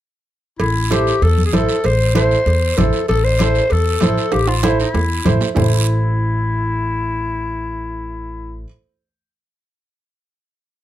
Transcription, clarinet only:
0.59 0.93 E4 medium
0.92 1.24 G4 medium
1.23 1.45 A4 loud
1.46 1.55 G#4 medium
1.53 1.87 A4 loud
1.85 2.15 C5 loud
2.16 2.79 C5 loud
2.77 3.08 A4 medium
3.08 3.25 A4 loud
3.24 3.73 C5 loud
3.72 4.34 A4 loud
4.32 4.50 G4 loud
4.48 4.65 F4 medium
4.63 4.79 E4 medium
4.80 5.37 E4 medium
5.56 8.63 E4 medium

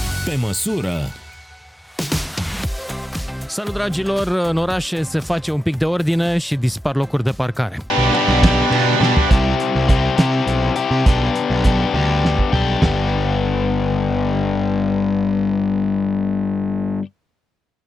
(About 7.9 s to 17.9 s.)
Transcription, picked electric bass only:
7.98 8.09 B1 medium
8.28 8.61 B1 medium
8.71 8.93 B2 loud
9.01 9.12 B2 medium
9.31 9.53 C2 medium
9.75 10.08 C2 medium
10.18 10.40 C3 medium
10.47 10.69 B1 medium
10.91 11.02 C3 medium
11.06 11.28 B1 medium
11.50 11.83 B1 medium
11.94 12.38 D2 medium
12.53 12.75 B1 medium
12.82 16.98 G1 medium

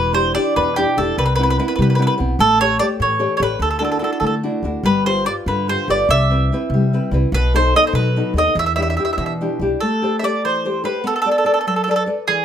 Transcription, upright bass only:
0.00 0.35 E1 medium
0.57 0.83 E2 medium
0.97 1.11 E1 medium
1.18 1.58 C2 medium
1.79 2.05 C3 medium
2.20 2.33 B1 medium
2.39 2.78 A1 medium
3.00 3.26 A2 medium
3.40 3.53 A1 medium
3.59 4.00 D2 medium
4.21 4.48 D3 medium
4.63 4.76 D2 medium
4.83 5.25 G1 medium
5.46 5.74 G2 medium
5.88 6.02 G1 medium
6.09 6.49 C2 medium
6.70 6.97 C3 medium
7.11 7.25 C2 medium
7.32 7.72 B1 medium
7.93 8.20 B2 medium
8.33 8.47 D#2 medium
8.55 8.96 E2 loud
9.18 9.45 E3 medium
9.60 9.74 B1 medium

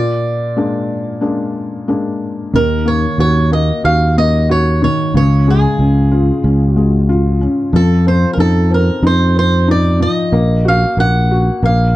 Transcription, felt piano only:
0.00 2.50 A#2 medium
0.56 1.20 G#3 soft
0.56 1.20 A#3 soft
0.56 1.20 D4 soft
1.21 1.86 G#3 soft
1.21 1.86 A#3 soft
1.21 1.86 D4 soft
1.88 2.52 G#3 soft
1.88 2.52 A#3 soft
1.88 2.52 D4 soft
2.54 4.80 D#3 medium
2.86 3.50 A#3 soft
3.19 3.83 F#4 soft
3.52 4.16 A#3 soft
3.84 4.48 F#4 soft
4.17 5.12 A#3 soft
4.49 5.12 F#4 soft
4.82 5.13 D#3 medium
5.15 7.69 C#3 medium
5.48 6.73 G#3 soft
5.79 6.42 C#4 soft
6.12 7.08 F4 soft
6.44 7.40 C#4 soft
6.76 7.70 G#3 soft
7.09 7.72 F4 soft
7.41 7.72 C#4 soft
7.73 9.98 F3 medium
8.07 8.69 C4 soft
8.39 9.01 D#4 soft
8.71 9.35 C4 soft
9.03 9.67 D#4 soft
9.36 10.30 C4 soft
9.68 10.31 D#4 medium
10.00 10.31 F3 soft
10.32 10.96 A#3 medium
10.65 11.30 F#4 soft
10.98 11.61 A#3 soft
11.31 11.62 F#4 soft
11.63 11.96 A#3 medium

